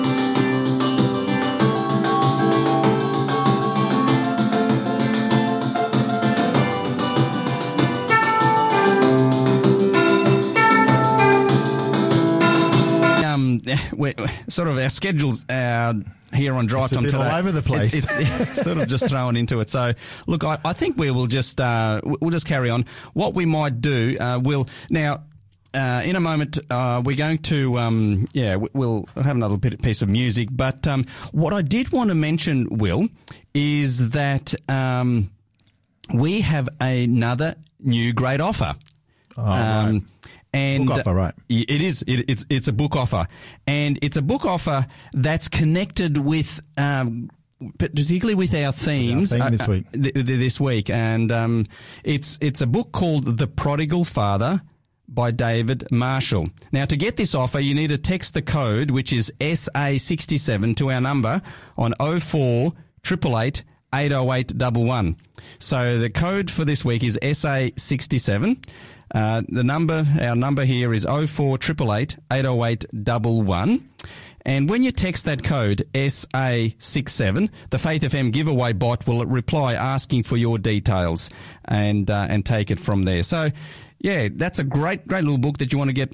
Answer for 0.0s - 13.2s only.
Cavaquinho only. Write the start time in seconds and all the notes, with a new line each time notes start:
0.04 D4 G4 C5 D5
0.36 D4 G4 C5 D5
0.52 G4 C5 D5
0.67 muted cavaquinho stroke
0.81 G4 C5 D5
1.13 G4 C5 D5
1.27 D4 G4 C5 D5
1.42 G4 C5 D5
1.59 G4 A4 C#5 G5
1.75 A4 C#5 G5
1.90 muted cavaquinho stroke
2.04 A4 C#5 G5
2.39 A4 C#5 G5
2.52 G4 A4 C#5 G5
2.84 G4 A4 C#5 G5
3.01 A4 C#5 G5
3.15 muted cavaquinho stroke
3.29 A4 C#5 G5
3.62 A4 C#5 G5
3.75 G4 A4 C#5 G5
3.90 A4 C#5 G5
4.06 D4 A4 C5 F5
4.22 A4 C5 F5
4.38 muted cavaquinho stroke
4.51 A4 C5 F5
4.85 A4 C5 F5
5.00 D4 A4 C5 F5
5.30 D4 A4 C5 F5
5.47 A4 C5 F5
5.61 muted cavaquinho stroke
5.75 A4 C5 F5
6.09 A4 C5 F5
6.22 D4 A4 C5 F5
6.38 A4 C5 F5
6.56 F4 G4 B4 D5
6.72 G4 B4 D5
6.86 muted cavaquinho stroke
7.00 G4 B4 D5
7.33 G4 B4 D5
7.47 F4 G4 B4 D5
7.78 F4 G4 B4 D5
7.94 G4 B4 D5
8.09 muted cavaquinho stroke
8.23 G4 B4 D5
8.56 G4 B4 D5
8.70 F4 G4 B4 D5
8.84 G4 B4 D5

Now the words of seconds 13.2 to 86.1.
um, we sort of our schedules, our here on Drive It's Time today. all over the place. It's, it's sort of just thrown into it. So, look, I, I think we will just uh, we'll just carry on. What we might do, uh, we'll now. Uh, in a moment, uh, we're going to, um, yeah, we- we'll have another bit, piece of music. But um, what I did want to mention, Will, is that um, we have another new great offer. Oh, right. And Book offer, right. It is. It, it's it's a book offer, and it's a book offer that's connected with. Um, particularly with our themes theme this uh, uh, week. th- th- this week, and um, it's it's a book called The Prodigal Father by David Marshall. Now, to get this offer, you need to text the code, which is SA67, to our number on 04 888 80811. So the code for this week is SA67. Uh, the number, our number here is 04 888 80811. And when you text that code SA67, the Faith FM giveaway bot will reply asking for your details and uh, and take it from there. So, yeah, that's a great great little book that you want to get